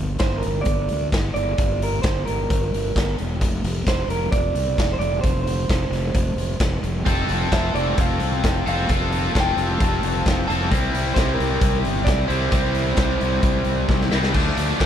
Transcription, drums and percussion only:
0.19 kick, snare, closed hi-hat
0.43 closed hi-hat
0.65 kick, closed hi-hat
0.89 closed hi-hat
1.12 kick, snare, closed hi-hat
1.36 closed hi-hat
1.58 kick, closed hi-hat
1.82 closed hi-hat
2.03 kick, snare, closed hi-hat
2.27 closed hi-hat
2.50 kick, closed hi-hat
2.74 closed hi-hat
2.96 kick, snare, closed hi-hat
3.18 closed hi-hat
3.41 kick, closed hi-hat
3.64 closed hi-hat
3.87 kick, snare, closed hi-hat
4.10 closed hi-hat
4.32 kick, closed hi-hat
4.55 closed hi-hat
4.78 kick, snare, closed hi-hat
5.01 closed hi-hat
5.24 kick, closed hi-hat
5.47 closed hi-hat
5.69 kick, snare, closed hi-hat
5.93 snare, closed hi-hat
6.14 kick, closed hi-hat
6.38 closed hi-hat
6.60 kick, snare, closed hi-hat
6.84 closed hi-hat
7.06 kick, closed hi-hat
7.29 closed hi-hat
7.52 kick, snare, closed hi-hat
7.75 closed hi-hat
7.98 kick, closed hi-hat
8.20 closed hi-hat
8.44 kick, snare, closed hi-hat
8.67 closed hi-hat
8.89 kick, closed hi-hat
9.12 closed hi-hat
9.35 kick, snare, closed hi-hat
9.58 closed hi-hat
9.80 kick, closed hi-hat
10.03 closed hi-hat
10.26 kick, snare, closed hi-hat
10.50 closed hi-hat
10.72 kick, closed hi-hat
10.95 closed hi-hat
11.16 kick, snare, closed hi-hat
11.40 closed hi-hat
11.61 kick, closed hi-hat
11.85 closed hi-hat
12.07 kick, snare, closed hi-hat
12.30 closed hi-hat
12.52 kick, closed hi-hat
12.75 closed hi-hat
12.97 kick, snare, closed hi-hat
13.21 closed hi-hat
13.43 kick, closed hi-hat
13.64 closed hi-hat
13.89 kick, snare
14.01 snare
14.12 snare
14.23 snare
14.34 kick, crash
14.57 closed hi-hat
14.80 kick, snare

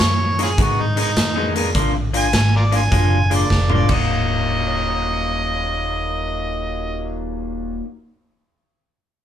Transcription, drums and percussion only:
0.00 snare
0.39 closed hi-hat
0.58 kick, closed hi-hat
0.97 closed hi-hat
1.16 snare, closed hi-hat
1.56 closed hi-hat
1.75 kick, closed hi-hat
2.14 closed hi-hat
2.33 snare, closed hi-hat
2.72 closed hi-hat
2.92 kick, closed hi-hat
3.31 closed hi-hat
3.50 kick, snare
3.69 mid tom
3.89 kick, crash

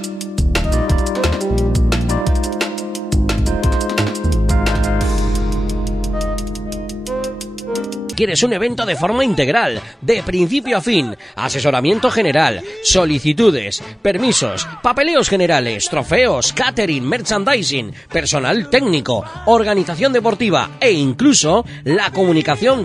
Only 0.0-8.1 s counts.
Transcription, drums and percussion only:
0.04 closed hi-hat, shaker
0.21 closed hi-hat
0.38 kick, closed hi-hat, shaker
0.55 snare, closed hi-hat
0.64 kick, closed hi-hat
0.72 closed hi-hat, shaker
0.89 kick, closed hi-hat
0.98 closed hi-hat, shaker
1.06 closed hi-hat, shaker
1.15 snare, closed hi-hat
1.24 snare, closed hi-hat
1.32 snare
1.41 closed hi-hat, shaker
1.58 closed hi-hat
1.75 kick, closed hi-hat, shaker
1.92 snare, closed hi-hat
2.01 closed hi-hat
2.09 closed hi-hat, shaker
2.27 kick, closed hi-hat
2.35 closed hi-hat, shaker
2.44 closed hi-hat, shaker
2.52 closed hi-hat
2.61 snare, closed hi-hat
2.78 closed hi-hat, shaker
2.95 closed hi-hat
3.12 kick, closed hi-hat, shaker
3.29 snare, closed hi-hat
3.38 kick, closed hi-hat
3.46 closed hi-hat, shaker
3.63 kick, closed hi-hat
3.72 snare, closed hi-hat, shaker
3.81 closed hi-hat, shaker
3.89 snare, closed hi-hat
3.98 snare, closed hi-hat
4.07 snare
4.15 closed hi-hat, shaker
4.24 shaker
4.32 closed hi-hat
4.49 kick, closed hi-hat, shaker
4.66 snare, closed hi-hat
4.75 kick, snare, closed hi-hat
4.84 closed hi-hat, shaker
5.01 closed hi-hat, crash
5.09 closed hi-hat
5.18 closed hi-hat
5.35 closed hi-hat
5.52 closed hi-hat
5.69 closed hi-hat
5.87 closed hi-hat
6.04 closed hi-hat
6.21 closed hi-hat
6.38 closed hi-hat
6.47 closed hi-hat
6.55 closed hi-hat
6.72 closed hi-hat
6.89 closed hi-hat
7.07 closed hi-hat
7.24 closed hi-hat
7.41 closed hi-hat
7.58 closed hi-hat
7.75 closed hi-hat
7.84 closed hi-hat
7.92 closed hi-hat
8.09 closed hi-hat

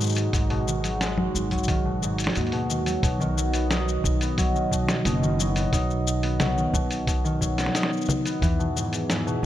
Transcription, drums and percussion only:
0.01 shaker
0.03 shaker
0.06 shaker
0.09 shaker
0.12 shaker
0.15 open hi-hat, shaker
0.17 shaker
0.33 kick, open hi-hat, shaker
0.50 open hi-hat
0.68 shaker
0.84 open hi-hat, shaker
1.01 snare, open hi-hat, shaker
1.18 low conga
1.35 shaker
1.51 kick, open hi-hat, shaker
1.58 shaker
1.63 shaker
1.68 kick, open hi-hat
2.03 shaker
2.18 open hi-hat, shaker
2.24 snare, open hi-hat
2.30 open hi-hat
2.35 open hi-hat, shaker
2.41 open hi-hat
2.47 open hi-hat
2.52 open hi-hat
2.70 shaker
2.86 open hi-hat, shaker
3.03 kick, open hi-hat, shaker
3.21 shaker
3.38 shaker
3.54 open hi-hat, shaker
3.71 snare, open hi-hat, shaker
3.88 shaker
4.04 kick, shaker
4.21 open hi-hat, shaker
4.38 kick, open hi-hat, shaker
4.56 shaker
4.72 kick, shaker
4.88 snare, open hi-hat, shaker
5.05 open hi-hat, shaker
5.23 shaker
5.40 shaker
5.56 open hi-hat, shaker
5.73 kick, open hi-hat, shaker
5.90 shaker
6.07 shaker
6.23 open hi-hat
6.40 snare, open hi-hat, low conga, shaker
6.58 shaker
6.74 kick, shaker
6.91 open hi-hat, shaker
7.07 kick, open hi-hat, shaker
7.25 shaker
7.41 kick, shaker
7.58 snare, open hi-hat, shaker
7.66 snare
7.75 snare, open hi-hat, shaker
7.83 snare
7.93 shaker
7.97 shaker
8.01 shaker
8.05 low conga, shaker
8.10 shaker
8.25 open hi-hat, shaker
8.42 kick, open hi-hat, shaker
8.60 shaker
8.77 shaker
8.93 open hi-hat, shaker
9.10 snare, open hi-hat, shaker
9.27 shaker

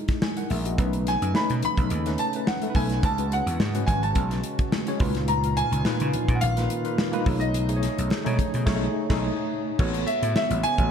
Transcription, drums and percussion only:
0.08 kick, snare, closed hi-hat
0.22 snare, high conga
0.37 closed hi-hat
0.50 open hi-hat, high conga
0.65 closed hi-hat
0.78 kick, closed hi-hat, muted conga
0.93 closed hi-hat
1.07 snare, closed hi-hat, muted conga
1.22 closed hi-hat
1.35 snare, high conga
1.50 closed hi-hat
1.63 closed hi-hat, low conga
1.77 kick, closed hi-hat
1.90 closed hi-hat, muted conga
2.06 snare, closed hi-hat
2.18 closed hi-hat, muted conga
2.33 closed hi-hat
2.47 snare, high conga
2.62 closed hi-hat
2.75 kick, open hi-hat, high conga
2.89 snare, closed hi-hat
3.03 kick, closed hi-hat, muted conga
3.18 closed hi-hat
3.32 closed hi-hat, muted conga
3.47 closed hi-hat
3.60 snare, high conga
3.75 closed hi-hat
3.88 kick, closed hi-hat, low conga
4.03 closed hi-hat
4.15 kick, closed hi-hat, muted conga
4.31 snare, closed hi-hat
4.44 closed hi-hat
4.59 kick, closed hi-hat
4.72 snare, high conga
4.87 closed hi-hat
5.00 kick, open hi-hat, high conga
5.15 snare, closed hi-hat
5.28 closed hi-hat, muted conga
5.44 closed hi-hat
5.57 closed hi-hat, muted conga
5.73 closed hi-hat
5.85 snare, high conga
6.00 closed hi-hat
6.13 closed hi-hat, low conga
6.28 kick, closed hi-hat
6.41 closed hi-hat, muted conga
6.57 snare, closed hi-hat
6.70 closed hi-hat, muted conga
6.85 closed hi-hat
6.98 snare, high conga
7.13 closed hi-hat
7.26 kick, open hi-hat, high conga
7.41 closed hi-hat
7.54 closed hi-hat, muted conga
7.69 closed hi-hat
7.82 snare, closed hi-hat, muted conga
7.98 closed hi-hat
8.10 snare, high conga
8.26 closed hi-hat
8.39 kick, closed hi-hat, low conga
8.54 closed hi-hat
8.67 kick, snare, crash
9.10 kick, snare, crash
9.79 kick, crash, muted conga
9.94 closed hi-hat
10.07 closed hi-hat, muted conga
10.23 closed hi-hat
10.36 snare, high conga
10.51 closed hi-hat
10.64 closed hi-hat
10.78 kick, closed hi-hat

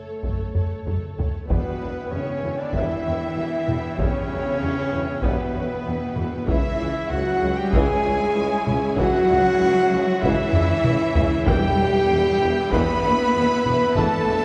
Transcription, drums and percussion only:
0.24 taiko
0.55 taiko low-mid
0.87 taiko low-mid
1.19 taiko low
1.50 taiko
2.74 taiko
3.68 taiko mid
3.99 taiko
5.23 taiko
6.17 taiko mid
6.48 taiko
7.73 taiko
8.67 taiko mid
8.98 taiko
10.23 taiko
10.53 taiko low-mid
10.84 taiko mid
11.15 taiko low
11.46 taiko
12.72 taiko
13.65 taiko mid
13.96 taiko

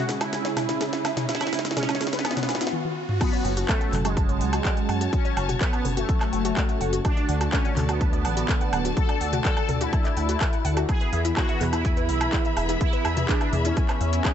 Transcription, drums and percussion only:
0.09 snare, open hi-hat
0.21 snare, closed hi-hat, low woodblock
0.33 snare, closed hi-hat
0.45 snare, closed hi-hat
0.57 snare, open hi-hat, mid tom, low woodblock
0.69 snare, closed hi-hat
0.81 snare, closed hi-hat
0.93 snare, closed hi-hat
1.05 snare, open hi-hat, low woodblock
1.17 snare, closed hi-hat, mid tom
1.29 snare, closed hi-hat
1.35 snare
1.41 snare, closed hi-hat, low woodblock
1.47 snare
1.53 snare, open hi-hat
1.59 snare
1.65 snare, closed hi-hat
1.71 snare
1.77 snare, closed hi-hat, mid tom
1.83 snare
1.89 snare, closed hi-hat, low woodblock
1.95 snare
2.01 snare, open hi-hat
2.07 snare
2.13 snare, closed hi-hat
2.19 snare
2.25 snare, closed hi-hat, low woodblock
2.31 snare
2.37 snare, closed hi-hat, mid tom
2.43 snare
2.49 snare, open hi-hat
2.55 snare
2.61 snare, closed hi-hat
2.67 snare
2.73 high tom
2.85 high tom
3.09 mid tom
3.21 kick, closed hi-hat, crash, low woodblock
3.33 closed hi-hat
3.45 open hi-hat
3.57 closed hi-hat
3.69 kick, clap, closed hi-hat, low woodblock
3.81 closed hi-hat
3.93 clap, open hi-hat, mid tom
4.05 closed hi-hat, low woodblock
4.17 kick, closed hi-hat
4.29 closed hi-hat
4.41 open hi-hat
4.53 closed hi-hat, low woodblock
4.65 kick, clap, closed hi-hat
4.77 closed hi-hat
4.89 open hi-hat, low woodblock
5.01 closed hi-hat
5.13 kick, closed hi-hat
5.25 closed hi-hat
5.37 open hi-hat, low woodblock
5.49 closed hi-hat, mid tom
5.61 kick, clap, closed hi-hat
5.73 closed hi-hat, low woodblock
5.85 open hi-hat, mid tom
5.97 closed hi-hat
6.09 kick, closed hi-hat
6.21 clap, closed hi-hat, low woodblock
6.33 open hi-hat
6.45 closed hi-hat
6.57 kick, clap, closed hi-hat, low woodblock
6.69 closed hi-hat
6.81 open hi-hat
6.93 closed hi-hat
7.05 kick, closed hi-hat, low woodblock
7.17 closed hi-hat
7.29 open hi-hat
7.41 closed hi-hat, low woodblock
7.53 kick, clap, closed hi-hat
7.65 closed hi-hat
7.77 clap, open hi-hat, mid tom
7.89 closed hi-hat, low woodblock
8.01 kick, closed hi-hat
8.13 closed hi-hat
8.25 open hi-hat, low woodblock
8.37 closed hi-hat
8.49 kick, clap, closed hi-hat
8.61 closed hi-hat
8.73 open hi-hat, low woodblock
8.85 closed hi-hat
8.97 kick, closed hi-hat
9.09 closed hi-hat, low woodblock
9.21 open hi-hat
9.33 closed hi-hat, mid tom
9.45 kick, clap, closed hi-hat
9.57 closed hi-hat, low woodblock
9.69 open hi-hat, mid tom
9.81 closed hi-hat
9.93 kick, closed hi-hat, low woodblock
10.05 clap, closed hi-hat
10.17 open hi-hat
10.29 closed hi-hat
10.41 kick, clap, closed hi-hat, low woodblock
10.53 closed hi-hat
10.65 open hi-hat
10.77 closed hi-hat, low woodblock
10.89 kick, closed hi-hat, low woodblock
11.01 closed hi-hat
11.13 open hi-hat
11.25 closed hi-hat
11.37 kick, clap, closed hi-hat, low woodblock
11.49 closed hi-hat
11.61 clap, open hi-hat, mid tom
11.73 closed hi-hat, low woodblock
11.85 kick, closed hi-hat
11.97 closed hi-hat
12.09 open hi-hat
12.21 closed hi-hat, low woodblock
12.33 kick, clap, closed hi-hat
12.45 closed hi-hat
12.57 open hi-hat, low woodblock
12.69 closed hi-hat
12.81 kick, closed hi-hat
12.93 closed hi-hat
13.05 open hi-hat, low woodblock
13.17 closed hi-hat, mid tom
13.29 kick, clap, closed hi-hat
13.41 closed hi-hat, low woodblock
13.53 open hi-hat, mid tom
13.65 closed hi-hat
13.77 kick, closed hi-hat
13.89 clap, closed hi-hat, low woodblock
14.01 open hi-hat
14.13 closed hi-hat
14.25 kick, clap, closed hi-hat, low woodblock

